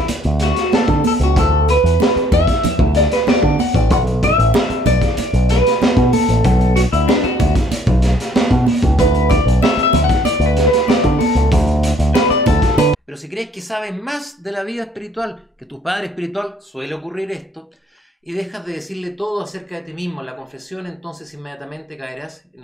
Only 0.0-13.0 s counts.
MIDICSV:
0, 0, Header, 1, 5, 480
1, 0, Start_track
1, 0, Tempo, 634921
1, 1030, Time_signature, 4, 2, 24, 8
1, 9791, End_track
2, 0, Start_track
2, 0, Title_t, "Clean electric guitar"
2, 0, Program_c, 0, 27
2, 323, Note_on_c, 0, 66, 82
2, 540, Note_off_c, 0, 66, 0
2, 565, Note_on_c, 0, 69, 77
2, 782, Note_off_c, 0, 69, 0
2, 811, Note_on_c, 0, 69, 95
2, 848, Note_off_c, 0, 69, 0
2, 933, Note_on_c, 0, 66, 91
2, 1042, Note_off_c, 0, 66, 0
2, 1052, Note_on_c, 0, 69, 99
2, 1284, Note_off_c, 0, 69, 0
2, 1287, Note_on_c, 0, 71, 109
2, 1763, Note_off_c, 0, 71, 0
2, 1766, Note_on_c, 0, 76, 104
2, 2211, Note_off_c, 0, 76, 0
2, 2243, Note_on_c, 0, 74, 86
2, 2351, Note_off_c, 0, 74, 0
2, 2366, Note_on_c, 0, 71, 88
2, 2484, Note_off_c, 0, 71, 0
2, 2484, Note_on_c, 0, 74, 82
2, 2720, Note_off_c, 0, 74, 0
2, 2721, Note_on_c, 0, 78, 93
2, 2830, Note_off_c, 0, 78, 0
2, 2839, Note_on_c, 0, 74, 92
2, 2961, Note_off_c, 0, 74, 0
2, 2968, Note_on_c, 0, 78, 115
2, 3032, Note_off_c, 0, 78, 0
2, 3206, Note_on_c, 0, 76, 112
2, 3676, Note_off_c, 0, 76, 0
2, 3679, Note_on_c, 0, 74, 94
2, 4159, Note_off_c, 0, 74, 0
2, 4162, Note_on_c, 0, 71, 93
2, 4609, Note_off_c, 0, 71, 0
2, 4637, Note_on_c, 0, 69, 88
2, 5106, Note_off_c, 0, 69, 0
2, 5109, Note_on_c, 0, 66, 92
2, 5147, Note_off_c, 0, 66, 0
2, 5235, Note_on_c, 0, 64, 71
2, 5351, Note_on_c, 0, 62, 90
2, 5359, Note_off_c, 0, 64, 0
2, 5472, Note_on_c, 0, 66, 81
2, 5477, Note_off_c, 0, 62, 0
2, 5697, Note_off_c, 0, 66, 0
2, 6800, Note_on_c, 0, 71, 101
2, 7029, Note_on_c, 0, 74, 90
2, 7044, Note_off_c, 0, 71, 0
2, 7274, Note_off_c, 0, 74, 0
2, 7277, Note_on_c, 0, 76, 105
2, 7423, Note_off_c, 0, 76, 0
2, 7431, Note_on_c, 0, 76, 100
2, 7587, Note_off_c, 0, 76, 0
2, 7590, Note_on_c, 0, 78, 111
2, 7739, Note_off_c, 0, 78, 0
2, 7749, Note_on_c, 0, 74, 114
2, 7906, Note_on_c, 0, 71, 91
2, 7914, Note_off_c, 0, 74, 0
2, 8057, Note_off_c, 0, 71, 0
2, 8066, Note_on_c, 0, 71, 73
2, 8229, Note_on_c, 0, 74, 89
2, 8232, Note_off_c, 0, 71, 0
2, 8459, Note_on_c, 0, 69, 73
2, 8475, Note_off_c, 0, 74, 0
2, 8686, Note_off_c, 0, 69, 0
2, 9181, Note_on_c, 0, 71, 93
2, 9294, Note_off_c, 0, 71, 0
2, 9301, Note_on_c, 0, 74, 105
2, 9414, Note_off_c, 0, 74, 0
2, 9430, Note_on_c, 0, 69, 97
2, 9650, Note_off_c, 0, 69, 0
2, 9665, Note_on_c, 0, 71, 100
2, 9791, Note_off_c, 0, 71, 0
2, 9791, End_track
3, 0, Start_track
3, 0, Title_t, "Picked electric bass"
3, 0, Program_c, 1, 34
3, 188, Note_on_c, 1, 38, 100
3, 390, Note_off_c, 1, 38, 0
3, 666, Note_on_c, 1, 50, 106
3, 768, Note_off_c, 1, 50, 0
3, 904, Note_on_c, 1, 37, 94
3, 1032, Note_off_c, 1, 37, 0
3, 1032, Note_on_c, 1, 38, 100
3, 1334, Note_off_c, 1, 38, 0
3, 1388, Note_on_c, 1, 40, 86
3, 1491, Note_off_c, 1, 40, 0
3, 1752, Note_on_c, 1, 40, 91
3, 1853, Note_off_c, 1, 40, 0
3, 2107, Note_on_c, 1, 38, 99
3, 2312, Note_off_c, 1, 38, 0
3, 2592, Note_on_c, 1, 50, 101
3, 2694, Note_off_c, 1, 50, 0
3, 2830, Note_on_c, 1, 33, 96
3, 2954, Note_off_c, 1, 33, 0
3, 2954, Note_on_c, 1, 35, 108
3, 3257, Note_off_c, 1, 35, 0
3, 3311, Note_on_c, 1, 33, 98
3, 3414, Note_off_c, 1, 33, 0
3, 3671, Note_on_c, 1, 35, 86
3, 3774, Note_off_c, 1, 35, 0
3, 4031, Note_on_c, 1, 35, 89
3, 4235, Note_off_c, 1, 35, 0
3, 4511, Note_on_c, 1, 47, 92
3, 4614, Note_off_c, 1, 47, 0
3, 4752, Note_on_c, 1, 33, 82
3, 4855, Note_off_c, 1, 33, 0
3, 4870, Note_on_c, 1, 35, 102
3, 5174, Note_off_c, 1, 35, 0
3, 5236, Note_on_c, 1, 38, 84
3, 5337, Note_off_c, 1, 38, 0
3, 5593, Note_on_c, 1, 38, 86
3, 5695, Note_off_c, 1, 38, 0
3, 5948, Note_on_c, 1, 35, 94
3, 6152, Note_off_c, 1, 35, 0
3, 6432, Note_on_c, 1, 47, 97
3, 6533, Note_off_c, 1, 47, 0
3, 6673, Note_on_c, 1, 37, 92
3, 6774, Note_off_c, 1, 37, 0
3, 6796, Note_on_c, 1, 38, 103
3, 7096, Note_off_c, 1, 38, 0
3, 7149, Note_on_c, 1, 35, 90
3, 7251, Note_off_c, 1, 35, 0
3, 7510, Note_on_c, 1, 38, 100
3, 7611, Note_off_c, 1, 38, 0
3, 7860, Note_on_c, 1, 38, 89
3, 8065, Note_off_c, 1, 38, 0
3, 8348, Note_on_c, 1, 50, 107
3, 8449, Note_off_c, 1, 50, 0
3, 8582, Note_on_c, 1, 37, 89
3, 8685, Note_off_c, 1, 37, 0
3, 8707, Note_on_c, 1, 38, 103
3, 9008, Note_off_c, 1, 38, 0
3, 9064, Note_on_c, 1, 38, 96
3, 9165, Note_off_c, 1, 38, 0
3, 9424, Note_on_c, 1, 38, 101
3, 9525, Note_off_c, 1, 38, 0
3, 9659, Note_on_c, 1, 50, 123
3, 9761, Note_off_c, 1, 50, 0
3, 9791, End_track
4, 0, Start_track
4, 0, Title_t, "Muted picked electric bass strokes"
4, 68, Note_on_c, 9, 29, 50
4, 144, Note_off_c, 9, 29, 0
4, 1635, Note_on_c, 9, 29, 43
4, 1710, Note_off_c, 9, 29, 0
4, 1995, Note_on_c, 9, 29, 55
4, 2071, Note_off_c, 9, 29, 0
4, 3552, Note_on_c, 9, 29, 46
4, 3627, Note_off_c, 9, 29, 0
4, 3914, Note_on_c, 9, 29, 54
4, 3989, Note_off_c, 9, 29, 0
4, 5473, Note_on_c, 9, 29, 48
4, 5549, Note_off_c, 9, 29, 0
4, 5831, Note_on_c, 9, 29, 53
4, 5907, Note_off_c, 9, 29, 0
4, 7388, Note_on_c, 9, 29, 42
4, 7464, Note_off_c, 9, 29, 0
4, 7746, Note_on_c, 9, 29, 49
4, 7821, Note_off_c, 9, 29, 0
4, 9303, Note_on_c, 9, 29, 46
4, 9379, Note_off_c, 9, 29, 0
4, 9791, End_track
5, 0, Start_track
5, 0, Title_t, "Drums"
5, 63, Note_on_c, 9, 42, 97
5, 67, Note_on_c, 9, 62, 63
5, 139, Note_off_c, 9, 42, 0
5, 142, Note_off_c, 9, 62, 0
5, 178, Note_on_c, 9, 42, 36
5, 253, Note_off_c, 9, 42, 0
5, 299, Note_on_c, 9, 42, 74
5, 308, Note_on_c, 9, 38, 35
5, 374, Note_off_c, 9, 42, 0
5, 384, Note_off_c, 9, 38, 0
5, 426, Note_on_c, 9, 42, 51
5, 431, Note_on_c, 9, 38, 37
5, 502, Note_off_c, 9, 42, 0
5, 506, Note_off_c, 9, 38, 0
5, 548, Note_on_c, 9, 63, 71
5, 554, Note_on_c, 9, 38, 97
5, 624, Note_off_c, 9, 63, 0
5, 629, Note_off_c, 9, 38, 0
5, 662, Note_on_c, 9, 42, 34
5, 665, Note_on_c, 9, 36, 86
5, 738, Note_off_c, 9, 42, 0
5, 740, Note_off_c, 9, 36, 0
5, 787, Note_on_c, 9, 63, 92
5, 791, Note_on_c, 9, 46, 67
5, 863, Note_off_c, 9, 63, 0
5, 866, Note_off_c, 9, 46, 0
5, 914, Note_on_c, 9, 42, 53
5, 990, Note_off_c, 9, 42, 0
5, 1031, Note_on_c, 9, 36, 113
5, 1034, Note_on_c, 9, 42, 94
5, 1107, Note_off_c, 9, 36, 0
5, 1110, Note_off_c, 9, 42, 0
5, 1273, Note_on_c, 9, 62, 34
5, 1275, Note_on_c, 9, 42, 77
5, 1348, Note_off_c, 9, 62, 0
5, 1351, Note_off_c, 9, 42, 0
5, 1408, Note_on_c, 9, 42, 49
5, 1484, Note_off_c, 9, 42, 0
5, 1512, Note_on_c, 9, 63, 70
5, 1528, Note_on_c, 9, 38, 119
5, 1588, Note_off_c, 9, 63, 0
5, 1603, Note_off_c, 9, 38, 0
5, 1640, Note_on_c, 9, 42, 36
5, 1716, Note_off_c, 9, 42, 0
5, 1754, Note_on_c, 9, 36, 88
5, 1754, Note_on_c, 9, 42, 72
5, 1756, Note_on_c, 9, 62, 56
5, 1829, Note_off_c, 9, 42, 0
5, 1830, Note_off_c, 9, 36, 0
5, 1831, Note_off_c, 9, 62, 0
5, 1871, Note_on_c, 9, 36, 83
5, 1876, Note_on_c, 9, 42, 57
5, 1882, Note_on_c, 9, 38, 40
5, 1946, Note_off_c, 9, 36, 0
5, 1951, Note_off_c, 9, 42, 0
5, 1957, Note_off_c, 9, 38, 0
5, 1992, Note_on_c, 9, 42, 87
5, 2002, Note_on_c, 9, 62, 63
5, 2002, Note_on_c, 9, 64, 83
5, 2067, Note_off_c, 9, 42, 0
5, 2078, Note_off_c, 9, 62, 0
5, 2078, Note_off_c, 9, 64, 0
5, 2110, Note_on_c, 9, 36, 107
5, 2186, Note_off_c, 9, 36, 0
5, 2227, Note_on_c, 9, 42, 81
5, 2237, Note_on_c, 9, 38, 35
5, 2303, Note_off_c, 9, 42, 0
5, 2313, Note_off_c, 9, 38, 0
5, 2355, Note_on_c, 9, 42, 58
5, 2359, Note_on_c, 9, 38, 36
5, 2431, Note_off_c, 9, 42, 0
5, 2435, Note_off_c, 9, 38, 0
5, 2473, Note_on_c, 9, 63, 85
5, 2479, Note_on_c, 9, 38, 107
5, 2548, Note_off_c, 9, 63, 0
5, 2555, Note_off_c, 9, 38, 0
5, 2591, Note_on_c, 9, 36, 81
5, 2666, Note_off_c, 9, 36, 0
5, 2716, Note_on_c, 9, 63, 85
5, 2720, Note_on_c, 9, 46, 62
5, 2792, Note_off_c, 9, 63, 0
5, 2796, Note_off_c, 9, 46, 0
5, 2831, Note_on_c, 9, 36, 86
5, 2835, Note_on_c, 9, 42, 52
5, 2906, Note_off_c, 9, 36, 0
5, 2911, Note_off_c, 9, 42, 0
5, 2952, Note_on_c, 9, 42, 83
5, 2954, Note_on_c, 9, 36, 102
5, 3028, Note_off_c, 9, 42, 0
5, 3030, Note_off_c, 9, 36, 0
5, 3077, Note_on_c, 9, 42, 38
5, 3153, Note_off_c, 9, 42, 0
5, 3197, Note_on_c, 9, 36, 91
5, 3198, Note_on_c, 9, 42, 82
5, 3203, Note_on_c, 9, 62, 36
5, 3272, Note_off_c, 9, 36, 0
5, 3273, Note_off_c, 9, 42, 0
5, 3278, Note_off_c, 9, 62, 0
5, 3324, Note_on_c, 9, 42, 52
5, 3400, Note_off_c, 9, 42, 0
5, 3433, Note_on_c, 9, 63, 81
5, 3439, Note_on_c, 9, 38, 127
5, 3508, Note_off_c, 9, 63, 0
5, 3515, Note_off_c, 9, 38, 0
5, 3555, Note_on_c, 9, 42, 36
5, 3630, Note_off_c, 9, 42, 0
5, 3673, Note_on_c, 9, 42, 81
5, 3673, Note_on_c, 9, 62, 59
5, 3673, Note_on_c, 9, 64, 88
5, 3748, Note_off_c, 9, 42, 0
5, 3749, Note_off_c, 9, 62, 0
5, 3749, Note_off_c, 9, 64, 0
5, 3792, Note_on_c, 9, 36, 81
5, 3794, Note_on_c, 9, 42, 54
5, 3800, Note_on_c, 9, 38, 43
5, 3867, Note_off_c, 9, 36, 0
5, 3870, Note_off_c, 9, 42, 0
5, 3876, Note_off_c, 9, 38, 0
5, 3910, Note_on_c, 9, 42, 88
5, 3918, Note_on_c, 9, 62, 59
5, 3985, Note_off_c, 9, 42, 0
5, 3994, Note_off_c, 9, 62, 0
5, 4035, Note_on_c, 9, 42, 36
5, 4110, Note_off_c, 9, 42, 0
5, 4152, Note_on_c, 9, 42, 81
5, 4162, Note_on_c, 9, 38, 36
5, 4228, Note_off_c, 9, 42, 0
5, 4238, Note_off_c, 9, 38, 0
5, 4283, Note_on_c, 9, 42, 59
5, 4288, Note_on_c, 9, 38, 39
5, 4359, Note_off_c, 9, 42, 0
5, 4363, Note_off_c, 9, 38, 0
5, 4397, Note_on_c, 9, 63, 84
5, 4404, Note_on_c, 9, 38, 106
5, 4473, Note_off_c, 9, 63, 0
5, 4480, Note_off_c, 9, 38, 0
5, 4510, Note_on_c, 9, 42, 38
5, 4512, Note_on_c, 9, 36, 90
5, 4585, Note_off_c, 9, 42, 0
5, 4587, Note_off_c, 9, 36, 0
5, 4634, Note_on_c, 9, 46, 69
5, 4637, Note_on_c, 9, 63, 89
5, 4709, Note_off_c, 9, 46, 0
5, 4712, Note_off_c, 9, 63, 0
5, 4756, Note_on_c, 9, 42, 54
5, 4832, Note_off_c, 9, 42, 0
5, 4871, Note_on_c, 9, 42, 81
5, 4873, Note_on_c, 9, 36, 113
5, 4947, Note_off_c, 9, 42, 0
5, 4949, Note_off_c, 9, 36, 0
5, 4995, Note_on_c, 9, 42, 39
5, 5071, Note_off_c, 9, 42, 0
5, 5115, Note_on_c, 9, 62, 37
5, 5116, Note_on_c, 9, 42, 83
5, 5190, Note_off_c, 9, 62, 0
5, 5191, Note_off_c, 9, 42, 0
5, 5240, Note_on_c, 9, 42, 49
5, 5316, Note_off_c, 9, 42, 0
5, 5356, Note_on_c, 9, 63, 69
5, 5359, Note_on_c, 9, 38, 125
5, 5432, Note_off_c, 9, 63, 0
5, 5435, Note_off_c, 9, 38, 0
5, 5471, Note_on_c, 9, 42, 37
5, 5547, Note_off_c, 9, 42, 0
5, 5592, Note_on_c, 9, 42, 81
5, 5594, Note_on_c, 9, 36, 89
5, 5594, Note_on_c, 9, 62, 63
5, 5668, Note_off_c, 9, 42, 0
5, 5669, Note_off_c, 9, 36, 0
5, 5669, Note_off_c, 9, 62, 0
5, 5711, Note_on_c, 9, 36, 97
5, 5712, Note_on_c, 9, 42, 58
5, 5718, Note_on_c, 9, 38, 42
5, 5787, Note_off_c, 9, 36, 0
5, 5788, Note_off_c, 9, 42, 0
5, 5793, Note_off_c, 9, 38, 0
5, 5833, Note_on_c, 9, 62, 58
5, 5834, Note_on_c, 9, 42, 94
5, 5909, Note_off_c, 9, 42, 0
5, 5909, Note_off_c, 9, 62, 0
5, 5946, Note_on_c, 9, 42, 37
5, 5950, Note_on_c, 9, 36, 102
5, 6022, Note_off_c, 9, 42, 0
5, 6026, Note_off_c, 9, 36, 0
5, 6065, Note_on_c, 9, 42, 77
5, 6075, Note_on_c, 9, 38, 35
5, 6141, Note_off_c, 9, 42, 0
5, 6150, Note_off_c, 9, 38, 0
5, 6201, Note_on_c, 9, 42, 57
5, 6205, Note_on_c, 9, 38, 36
5, 6276, Note_off_c, 9, 42, 0
5, 6280, Note_off_c, 9, 38, 0
5, 6318, Note_on_c, 9, 63, 75
5, 6320, Note_on_c, 9, 38, 107
5, 6393, Note_off_c, 9, 63, 0
5, 6395, Note_off_c, 9, 38, 0
5, 6430, Note_on_c, 9, 42, 39
5, 6432, Note_on_c, 9, 36, 81
5, 6505, Note_off_c, 9, 42, 0
5, 6507, Note_off_c, 9, 36, 0
5, 6551, Note_on_c, 9, 63, 88
5, 6560, Note_on_c, 9, 46, 73
5, 6627, Note_off_c, 9, 63, 0
5, 6635, Note_off_c, 9, 46, 0
5, 6672, Note_on_c, 9, 36, 94
5, 6678, Note_on_c, 9, 42, 54
5, 6748, Note_off_c, 9, 36, 0
5, 6754, Note_off_c, 9, 42, 0
5, 6794, Note_on_c, 9, 36, 114
5, 6795, Note_on_c, 9, 42, 86
5, 6870, Note_off_c, 9, 36, 0
5, 6871, Note_off_c, 9, 42, 0
5, 6914, Note_on_c, 9, 42, 36
5, 6990, Note_off_c, 9, 42, 0
5, 7028, Note_on_c, 9, 62, 37
5, 7036, Note_on_c, 9, 36, 100
5, 7036, Note_on_c, 9, 42, 82
5, 7104, Note_off_c, 9, 62, 0
5, 7112, Note_off_c, 9, 36, 0
5, 7112, Note_off_c, 9, 42, 0
5, 7168, Note_on_c, 9, 42, 46
5, 7244, Note_off_c, 9, 42, 0
5, 7276, Note_on_c, 9, 63, 73
5, 7286, Note_on_c, 9, 38, 114
5, 7352, Note_off_c, 9, 63, 0
5, 7362, Note_off_c, 9, 38, 0
5, 7400, Note_on_c, 9, 42, 40
5, 7475, Note_off_c, 9, 42, 0
5, 7508, Note_on_c, 9, 62, 54
5, 7508, Note_on_c, 9, 64, 82
5, 7518, Note_on_c, 9, 42, 80
5, 7583, Note_off_c, 9, 62, 0
5, 7583, Note_off_c, 9, 64, 0
5, 7594, Note_off_c, 9, 42, 0
5, 7631, Note_on_c, 9, 36, 99
5, 7636, Note_on_c, 9, 42, 55
5, 7642, Note_on_c, 9, 38, 38
5, 7707, Note_off_c, 9, 36, 0
5, 7712, Note_off_c, 9, 42, 0
5, 7717, Note_off_c, 9, 38, 0
5, 7750, Note_on_c, 9, 62, 60
5, 7756, Note_on_c, 9, 42, 81
5, 7826, Note_off_c, 9, 62, 0
5, 7832, Note_off_c, 9, 42, 0
5, 7872, Note_on_c, 9, 42, 38
5, 7948, Note_off_c, 9, 42, 0
5, 7988, Note_on_c, 9, 42, 72
5, 7997, Note_on_c, 9, 38, 36
5, 8063, Note_off_c, 9, 42, 0
5, 8073, Note_off_c, 9, 38, 0
5, 8114, Note_on_c, 9, 42, 57
5, 8119, Note_on_c, 9, 38, 40
5, 8190, Note_off_c, 9, 42, 0
5, 8194, Note_off_c, 9, 38, 0
5, 8226, Note_on_c, 9, 63, 81
5, 8238, Note_on_c, 9, 38, 104
5, 8301, Note_off_c, 9, 63, 0
5, 8313, Note_off_c, 9, 38, 0
5, 8346, Note_on_c, 9, 42, 35
5, 8347, Note_on_c, 9, 36, 80
5, 8421, Note_off_c, 9, 42, 0
5, 8422, Note_off_c, 9, 36, 0
5, 8470, Note_on_c, 9, 46, 74
5, 8473, Note_on_c, 9, 63, 79
5, 8545, Note_off_c, 9, 46, 0
5, 8549, Note_off_c, 9, 63, 0
5, 8591, Note_on_c, 9, 42, 53
5, 8667, Note_off_c, 9, 42, 0
5, 8707, Note_on_c, 9, 36, 121
5, 8707, Note_on_c, 9, 42, 97
5, 8782, Note_off_c, 9, 36, 0
5, 8782, Note_off_c, 9, 42, 0
5, 8824, Note_on_c, 9, 42, 34
5, 8899, Note_off_c, 9, 42, 0
5, 8946, Note_on_c, 9, 42, 89
5, 8950, Note_on_c, 9, 62, 36
5, 9022, Note_off_c, 9, 42, 0
5, 9026, Note_off_c, 9, 62, 0
5, 9069, Note_on_c, 9, 42, 47
5, 9145, Note_off_c, 9, 42, 0
5, 9188, Note_on_c, 9, 38, 115
5, 9189, Note_on_c, 9, 63, 78
5, 9263, Note_off_c, 9, 38, 0
5, 9264, Note_off_c, 9, 63, 0
5, 9307, Note_on_c, 9, 42, 37
5, 9383, Note_off_c, 9, 42, 0
5, 9420, Note_on_c, 9, 62, 60
5, 9424, Note_on_c, 9, 36, 93
5, 9425, Note_on_c, 9, 42, 83
5, 9495, Note_off_c, 9, 62, 0
5, 9500, Note_off_c, 9, 36, 0
5, 9501, Note_off_c, 9, 42, 0
5, 9542, Note_on_c, 9, 36, 88
5, 9546, Note_on_c, 9, 42, 57
5, 9551, Note_on_c, 9, 38, 41
5, 9618, Note_off_c, 9, 36, 0
5, 9621, Note_off_c, 9, 42, 0
5, 9627, Note_off_c, 9, 38, 0
5, 9662, Note_on_c, 9, 62, 68
5, 9667, Note_on_c, 9, 42, 89
5, 9738, Note_off_c, 9, 62, 0
5, 9743, Note_off_c, 9, 42, 0
5, 9791, End_track
0, 0, End_of_file